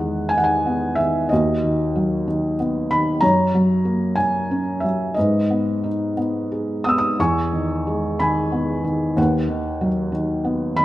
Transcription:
felt piano
Already playing: E2 D#3 D#5 F#5
0.00 G#3
0.29 G#5
0.33 D#3
0.38 F#5
0.44 G#5
0.66 B3
0.95 D#3 E5
1.29 D#2 F#4 D#5
1.64 D#3
1.96 F#3
2.28 D#3
2.60 B3
2.91 D#3 B5
3.21 F#2 C#5 A#5
3.54 F#3
3.85 A#3
4.16 F#3 G#5
4.51 C#4
4.80 F#3 E5
5.14 G#2 B4 D#5
5.50 B3
5.84 D#4
6.17 B3
6.52 G#4
6.84 B3 D#6
6.89 E6
6.98 D#6
7.19 E2 G#5 C#6
7.53 D#3
7.87 G#3
8.19 D#3 G#5 B5
8.52 B3
8.84 D#3
9.17 D#2 B4 F#5
9.49 D#3
9.81 F#3
10.12 D#3
10.44 B3
10.76 D#3 B5

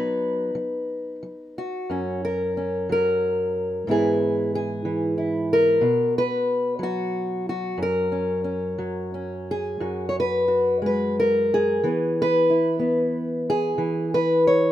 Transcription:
steel-string acoustic guitar
Already playing: B2 F#3 B3 D#4 B4
0.55 F#3
1.23 F#3
1.58 F#4
1.90 F#2 C#4
2.25 A#4
2.57 C#4
2.89 F#3 A#4
3.87 G#2 E3 B3 E4 G#4
4.55 G#4
4.85 E3
5.18 E4
5.53 A#4
5.81 B2
6.18 B4
6.79 F#3
6.83 F#4
7.49 F#4
7.78 F#2
7.82 A#4
8.12 C#4
8.44 C#4
8.78 F#3
9.14 C#4
9.51 G#4
9.80 F#2 F#4
10.09 C#5
10.20 B4
10.48 F#4
10.82 G#3
10.86 B4
11.20 A#4
11.54 G#4
11.84 E3 B3
12.22 B4
12.50 E4
12.79 B3
13.50 G#4
13.78 E3
14.14 B4
14.47 C#5

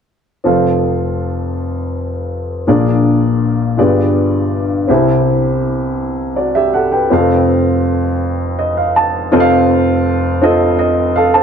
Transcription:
upright piano
0.44 F1 F2 C4 F4 A4 C5 F5
2.67 A#1 A#2 D4 F4 G#4 A#4 D5
3.77 G1 G2 F4 G4 G#4 B4 D5
4.87 C2 C3 C4 E4 G4 C5 E5
6.36 F#4 D5
6.55 G4 E5
6.74 A4 F#5
6.92 B4 G5
7.10 F1 F2 C4 F4 G#4 C5 F5
7.18 A4
8.59 D#5
8.77 F5
8.96 A5
9.32 F1 F2 C4 F4 A4 C5 D#5
9.40 F5
10.42 C4 F4 A4 C5 D#5
10.79 D#5
11.16 A4 F5
11.34 C5 A5

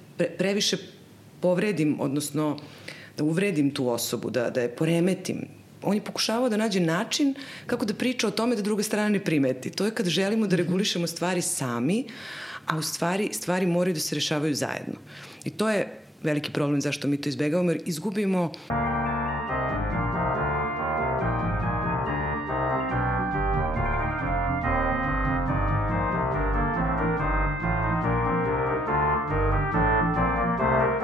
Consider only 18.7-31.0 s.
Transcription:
pipe organ
Already playing: D2 D3 A#3 F5
18.86 G5
19.06 A5
19.28 A#5
19.48 C2 C3 C4 D#5
19.71 G#1 G#2 D4
19.92 A#1 A#2 F5
20.13 C2 C3 D#4
20.35 D2 D3 F4
20.78 D#2 D#3
20.99 C2 C3
21.21 A#1 A#2 D#4 G5
21.41 G#1 G#2
21.62 A#1 A#2 G#5
21.84 C2 C3
22.06 D2 D3 D4 A#5
22.48 C2 C3 D#4
22.70 C4
22.91 B1 B2 D4 G5
23.33 G1 G2 G4
23.55 D#1 D#2
23.76 D1 D2 F4 F5
23.85 G5
23.93 F5
23.99 D#4 G5
24.10 F5
24.18 F1 F2 D4 G5
24.27 F5
24.63 D#1 D#2 C4 D#5
25.05 G1 G2
25.26 F1 F2
25.48 G1 G2 D#4 D5
25.70 G#1 G#2
25.90 A#1 A#2 C5
26.13 C2 C3
26.33 G1 G2 D4 A#4
26.54 A#3 A4
26.75 A1 A2 C4
26.98 D4 A#4
27.19 G1 G2 D#4 C5
27.62 A1 A2 F4
27.83 D#4
28.03 A#1 A#2 D4 A#4
28.25 C4
28.46 C2 C3 D4
28.67 D#4
28.87 D2 D3 F4 A4
29.29 G1 G2 D#4 A#4
29.52 G4
29.73 A1 A2 D4 A4
30.16 A#1 A#2 C4 D5
30.37 A#3
30.59 C2 C3 A3 C5
30.79 A#4

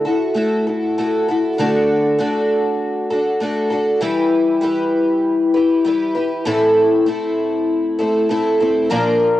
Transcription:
twelve-string acoustic guitar
0.05 E4 F#4 A4
0.34 A3 E4 F#4 A4
0.67 E4 F#4 A4
0.98 A3 E4 F#4 A4
1.28 E4 F#4 A4
1.58 D3 A3 D4 F#4 A4
2.19 A3 D4 F#4 A4
3.10 D4 F#4 A4
3.40 A3 D4 F#4 A4
3.70 D4 F#4 A4
4.01 E3 G3 E4 G4 B4
4.61 G3 E4 G4 B4
5.54 E4 G4 B4
5.85 G3 E4 G4 B4
6.15 E4 G4 B4
6.45 A2 E3 A3 C4 E4 A4
7.06 A3 C4 E4 A4
7.99 A3 C4 E4 A4
8.29 A3 C4 E4 A4
8.60 A3 C4 E4 A4
8.90 A#2 F3 A#3 D4 F4 A#4

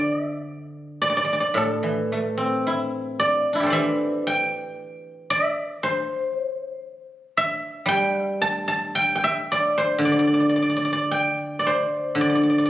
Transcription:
guzheng
Already playing: D3 A3 C4 D4 E4 C5 D5
0.12 D#5
0.24 E5
1.02 D5
1.10 D5
1.17 D5
1.25 D5
1.33 D5
1.40 D5
1.54 A2 A4
1.83 E3
2.12 A3 A#4
2.28 A4
2.38 C4
2.45 A#4
2.60 A4
2.67 E4
3.20 D5
3.53 D4 E4
3.60 G4 A4
3.66 C5 D5
3.72 E3 E5
4.27 G5
5.30 E5
5.83 C5
6.36 C#5
6.51 C5
6.66 C#5
6.80 C5
7.37 E5
7.86 G3 G5
8.20 E5
8.42 A5
8.68 A5
8.95 G5
9.16 G5
9.24 E5
9.52 D5
9.78 C5
9.98 D3
10.05 D5
10.12 D5
10.19 D5
10.27 D5
10.34 D5
10.40 D5
10.49 D5
10.56 D5
10.62 D5
10.70 D5
10.77 D5
10.85 D5
10.93 D5
11.11 G5
11.59 D5
11.67 C5
12.15 D3
12.21 D5
12.30 D5
12.35 D5
12.43 D5
12.50 D5
12.58 D5
12.65 D5

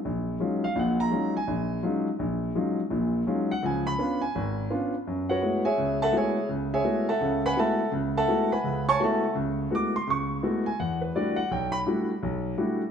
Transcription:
grand piano
0.05 A#1
0.40 F#3 G#3 C#4 D#4 F4
0.64 F5
0.76 A#1 A#2 F#5
1.00 A#5
1.10 F#3 G#3 C#4 D#4 F4
1.37 G#5
1.47 A#1
1.83 F#3 G#3 C#4 D#4 F4
2.19 A#1
2.55 F#3 G#3 C#4 D#4 F4
2.90 A#1 A#2
3.27 F#3 G#3 C#4 D#4 F4
3.51 F#5
3.62 C#2 F3 G#5
3.87 B5
3.99 B3 C#4 D4 F4
4.21 G#5
4.35 G#1
4.70 B3 C#4 D4 F4
5.07 F#2
5.29 F#4 B4 C#5 F#5
5.42 G#3 A3 B3 E4 F#4
5.65 G#4 C#5 E5 G#5
5.78 C#2
6.02 A4 E5 F#5 A5
6.12 G#3 A3 B3 E4 F#4
6.17 G#4 C#5 E5 G#5
6.49 C#2
6.74 G#4 C#5 E5 G#5
6.84 G#3 A3 B3 E4 F#4
7.09 A4 E5 F#5 A5
7.21 C#2 C#3
7.46 B4 F#5 G#5 B5
7.56 G#3 A3 B3 E4 F#4 A4 E5 F#5 A5
7.92 C#2
8.17 A4 E5 F#5 A5
8.28 G#3 A3 B3 E4 F#4
8.52 B4 F#5 G#5 B5
8.64 C#2 C#3
8.89 C#5 G#5 A5 C#6
8.99 G#3 A3 B3 E4 F#4
9.04 A4 E5 F#5 A5
9.35 C#2
9.71 G#3 A3 B3 E4 F#4
9.75 D6
9.96 C6
10.07 C#2 C#6
10.43 G#3 A3 B3 E4 F#4
10.66 G#5
10.79 E2 F#5
11.01 B4
11.15 G3 A3 D4 E4 F#4 D5
11.36 F#5
11.51 B1 G5
11.72 B5
11.86 G3 A3 D4 E4 F#4
12.23 B1
12.57 G3 A3 D4 E4 F#4

